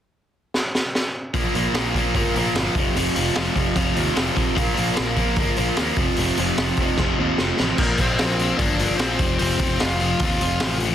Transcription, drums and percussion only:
0.54 snare medium
0.75 snare medium
0.95 snare medium
1.34 kick loud
1.34 open hi-hat medium
1.55 open hi-hat medium
1.74 snare loud
1.74 open hi-hat medium
1.94 kick medium
1.94 open hi-hat medium
2.15 kick loud
2.15 open hi-hat medium
2.35 open hi-hat medium
2.55 snare loud
2.55 open hi-hat medium
2.75 kick loud
2.75 open hi-hat medium
2.97 open hi-hat medium
3.16 open hi-hat medium
3.35 snare loud
3.35 open hi-hat medium
3.56 kick medium
3.56 open hi-hat soft
3.76 kick loud
3.76 open hi-hat medium
3.96 open hi-hat medium
4.16 snare loud
4.16 open hi-hat medium
4.36 kick medium
4.36 open hi-hat soft
4.57 kick loud
4.57 open hi-hat medium
4.77 open hi-hat medium
4.96 snare loud
4.96 open hi-hat medium
5.16 kick medium
5.16 open hi-hat medium
5.36 kick loud
5.36 open hi-hat medium
5.56 open hi-hat medium
5.76 snare loud
5.76 open hi-hat medium
5.96 kick loud
5.96 open hi-hat medium
6.16 open hi-hat medium
6.37 open hi-hat medium
6.58 snare loud
6.58 open hi-hat medium
6.77 kick medium
6.77 open hi-hat medium
6.97 kick loud
6.97 snare medium
7.38 snare medium
7.59 snare medium
7.78 kick loud
7.78 crash loud
7.98 kick medium
7.98 open hi-hat medium
8.18 snare loud
8.18 open hi-hat medium
8.39 open hi-hat medium
8.59 kick loud
8.59 open hi-hat medium
8.79 open hi-hat medium
8.99 snare loud
8.99 open hi-hat medium
9.19 kick loud
9.19 open hi-hat medium
9.39 open hi-hat medium
9.59 kick medium
9.59 open hi-hat medium
9.80 snare loud
9.80 open hi-hat medium
9.99 open hi-hat medium
10.19 kick loud
10.19 open hi-hat medium
10.41 open hi-hat medium
10.60 snare loud
10.60 open hi-hat medium
10.80 open hi-hat medium

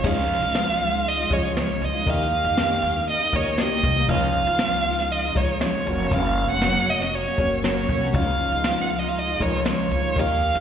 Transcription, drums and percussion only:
0.04 kick loud
0.04 crash loud
0.17 shaker medium
0.42 shaker medium
0.55 snare loud
0.55 shaker medium
0.67 shaker medium
0.81 shaker soft
0.94 shaker medium
1.06 shaker medium
1.18 shaker medium
1.31 kick medium
1.45 shaker soft
1.57 snare loud
1.57 shaker medium
1.69 shaker medium
1.82 shaker medium
1.95 shaker medium
2.07 kick loud
2.07 shaker medium
2.19 shaker medium
2.45 shaker medium
2.57 snare loud
2.57 shaker medium
2.70 shaker medium
2.83 shaker medium
2.96 shaker medium
3.08 shaker medium
3.20 shaker medium
3.33 kick loud
3.46 shaker soft
3.58 snare loud
3.58 shaker medium
3.71 shaker medium
3.83 kick medium
3.96 shaker soft
4.08 kick loud
4.08 shaker medium
4.21 shaker medium
4.46 shaker medium
4.59 snare loud
4.59 shaker medium
4.71 shaker medium
4.98 snare soft
4.98 shaker medium
5.11 shaker medium
5.23 shaker medium
5.35 kick medium
5.35 shaker soft
5.49 shaker soft
5.61 snare loud
5.61 shaker medium
5.74 shaker medium
5.87 shaker medium
5.99 shaker medium
6.11 kick loud
6.11 shaker medium
6.24 shaker medium
6.49 shaker medium
6.62 snare loud
6.62 shaker medium
6.74 shaker medium
7.01 snare soft
7.01 shaker medium
7.13 shaker medium
7.26 shaker medium
7.38 kick loud
7.38 shaker soft
7.52 shaker soft
7.64 snare loud
7.64 shaker medium
7.77 shaker medium
7.89 kick loud
7.89 shaker medium
8.02 shaker soft
8.14 kick loud
8.14 shaker medium
8.26 shaker medium
8.39 shaker medium
8.52 shaker medium
8.64 snare loud
8.64 shaker medium
8.76 shaker medium
9.03 shaker medium
9.15 shaker medium
9.28 shaker medium
9.40 kick medium
9.54 shaker soft
9.66 snare loud
9.66 shaker medium
9.79 shaker medium
10.03 shaker soft
10.16 kick loud
10.16 shaker medium
10.29 shaker medium
10.42 shaker medium
10.54 shaker medium

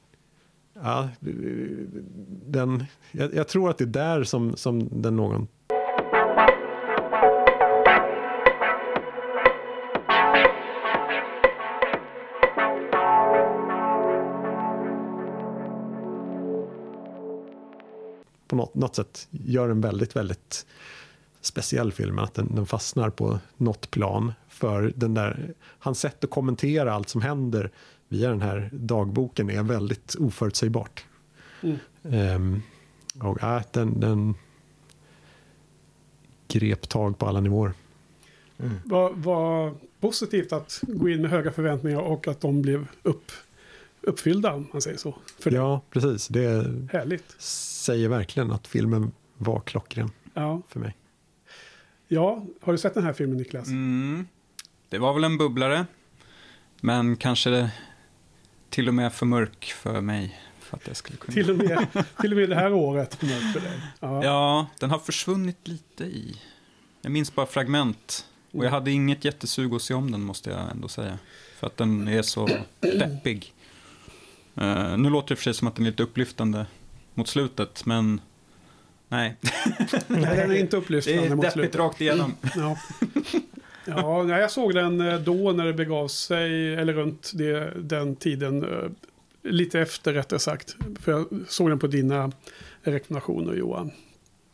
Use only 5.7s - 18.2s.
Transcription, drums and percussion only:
5.98 kick loud
6.48 kick loud
6.48 cross-stick medium
6.98 kick loud
7.47 kick loud
7.47 cross-stick medium
7.85 cross-stick soft
7.97 kick loud
8.46 kick loud
8.46 cross-stick medium
8.96 kick loud
9.45 kick loud
9.45 cross-stick medium
9.95 kick loud
10.45 kick loud
10.45 cross-stick medium
10.94 kick loud
11.44 kick loud
11.44 cross-stick medium
11.82 cross-stick soft
11.93 kick loud
12.43 kick loud
12.43 cross-stick medium
12.93 kick loud

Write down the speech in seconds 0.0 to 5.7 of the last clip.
ja, den, jag, jag tror att det är där som, som den någon